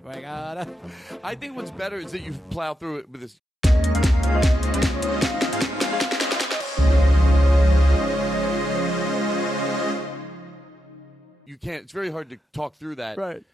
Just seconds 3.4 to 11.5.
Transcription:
3.64 D#2 G#3 A#3 C#4 D#4 A#4 D#5, kick, snare, closed hi-hat, riser
3.75 C#4
3.84 D#4, closed hi-hat
3.95 D#2 G#3 C#4 D#4 G#4 A#4 F5, closed hi-hat
4.04 A#3, kick, snare, closed hi-hat
4.15 C#4
4.23 C#2 G#3 C#4 D#4 F4 C5 F5, closed hi-hat
4.34 G#4 D#5
4.43 F3, kick, snare, closed hi-hat
4.54 C#2 G#3 C#4 F4 C5 D#5
4.63 D#4, closed hi-hat
4.74 C#2 G#3 C#4 F4 C5 D#5, closed hi-hat
4.83 C4, kick, snare, closed hi-hat
4.94 C#4 C#5
5.02 C#2 G#3 C#4 D#4 F4 C5 D#5, closed hi-hat
5.13 F4
5.22 G#1 G#3 C4 D#4 F4 C5 D#5 F5, kick, snare, closed hi-hat
5.33 D#4
5.42 F4, snare, closed hi-hat
5.53 G#2 G#3 D#4 F4 G#4 C5 F5, closed hi-hat
5.61 C4, kick, snare, closed hi-hat
5.73 D#4
5.81 C#2 G#3 C#4 F4 C5 F5, snare, closed hi-hat
5.92 G#4 F5
6.01 kick, snare, closed hi-hat
6.12 C#2 G#3 C#4 F4 C5 D#5, snare
6.21 D#4, snare, closed hi-hat
6.32 C#2 G#3 C#4 F4 C5 D#5, snare, closed hi-hat
6.40 C4, kick, snare, closed hi-hat
6.51 C#4 D#5, snare
6.60 C#2 C#3 F3 G#3 C#4 D#4 F4 C5 C#5 D#5, kick, crash, impact

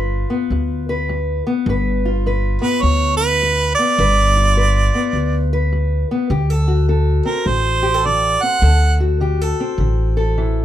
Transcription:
Already playing: G1 G2 F4 B4
0.30 B3
0.50 D2 G2
0.89 B4
1.09 G2
1.47 B3
1.66 G1 G2 B4
2.05 F4
2.26 G2 B4
2.62 B3 B4
2.82 D2 G2 C#5
3.17 F4 B4
3.42 G2
3.75 B3 D5
3.98 G1 G2 B4
4.37 F4
4.57 G2 B4
4.95 B3
5.13 D2 G2
5.53 B4
5.72 G2
6.11 B3
6.30 D2 D3 G4
6.50 A4
6.68 F#4
6.88 D3 A4
7.25 C4 A#4
7.46 A1 D3 C5
7.83 G4
7.94 A4
8.06 D3 D5
8.42 C4 F#5
8.62 D2 D3 A4
9.00 F#4
9.21 D3 G4
9.41 A4
9.60 C4
9.78 A1 D3
10.17 A4
10.38 E3

